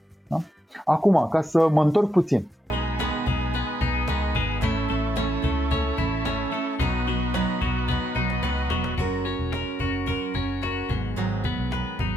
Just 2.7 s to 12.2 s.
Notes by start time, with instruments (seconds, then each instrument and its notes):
Already playing: picked electric bass B1, clean electric guitar B2 B3 D#4, transistor combo organ D#4 G#4 B4
2.72 steel-string acoustic guitar G#3 B3 D#4
2.99 steel-string acoustic guitar B2 D#3 G#3 B3 D#4, cajon slap
3.26 picked electric bass B1, steel-string acoustic guitar G#3 B3 D#4, cajon bass
3.54 steel-string acoustic guitar D#3 G#3 B3 D#4
3.81 picked electric bass B1, steel-string acoustic guitar G#3 B3 D#4, cajon bass
4.08 picked electric bass C#2, steel-string acoustic guitar B2 D#3 G#3 B3 D#4, cajon slap
4.35 picked electric bass G#1, steel-string acoustic guitar G#3 B3 D#4, cajon bass
4.60 picked electric bass A1, steel-string acoustic guitar A2 E3 A3 C#4 E4, transistor combo organ E4 A4 C#5, cajon bass
4.89 picked electric bass A1, steel-string acoustic guitar A3 C#4 E4
5.16 steel-string acoustic guitar A2 E3 A3 C#4 E4, cajon slap
5.42 picked electric bass C#2, steel-string acoustic guitar A3 C#4 E4, cajon bass
5.70 steel-string acoustic guitar E3 A3 C#4 E4, cajon bass
5.97 picked electric bass A1, steel-string acoustic guitar A3 C#4 E4, cajon bass
6.25 steel-string acoustic guitar A2 E3 A3 C#4 E4, cajon slap
6.52 steel-string acoustic guitar A3 C#4 E4
6.79 picked electric bass B1, steel-string acoustic guitar B2 D#3 F#3 B3 D#4, transistor combo organ D#4 F#4 B4, cajon bass
7.07 steel-string acoustic guitar F#3 B3 D#4
7.34 steel-string acoustic guitar B2 D#3 F#3 B3 D#4, cajon slap
7.61 picked electric bass B1, steel-string acoustic guitar F#3 B3 D#4, cajon bass
7.88 steel-string acoustic guitar D#3 F#3 B3 D#4, cajon bass, cajon slap
8.15 picked electric bass B1, steel-string acoustic guitar F#3 B3 D#4, cajon slap
8.30 cajon slap
8.43 picked electric bass C#2, steel-string acoustic guitar B2 D#3 F#3 B3 D#4, cajon slap
8.70 picked electric bass E1, steel-string acoustic guitar F#3 B3 D#4, cajon slap
8.84 cajon slap
8.98 picked electric bass F#1, steel-string acoustic guitar F#3 G#3 C#4 F#4 A#4, cajon bass
9.25 steel-string acoustic guitar C#4 F#4 A#4, cajon slap
9.39 picked electric bass E1
9.52 steel-string acoustic guitar G#3 C#4 F#4 A#4, cajon slap
9.79 picked electric bass F#1, steel-string acoustic guitar C#4 F#4 A#4, cajon bass
10.06 steel-string acoustic guitar F#3 G#3 C#4 F#4 A#4, cajon bass, cajon slap
10.34 picked electric bass F#1, steel-string acoustic guitar C#4 F#4 A#4, cajon bass
10.62 steel-string acoustic guitar G#3 C#4 F#4 A#4, cajon slap
10.89 picked electric bass G#1, clean electric guitar G#2, steel-string acoustic guitar F#3 B3 F#4, cajon bass
11.16 picked electric bass G#1, steel-string acoustic guitar G#2 D#3 F#3 B3 F#4
11.44 steel-string acoustic guitar F#3 B3 F#4, cajon bass
11.59 picked electric bass B1
11.71 steel-string acoustic guitar D#3 F#3 B3 F#4, clean electric guitar B4, cajon slap
11.99 picked electric bass G#1, steel-string acoustic guitar F#3 B3 F#4, clean electric guitar D#4, cajon bass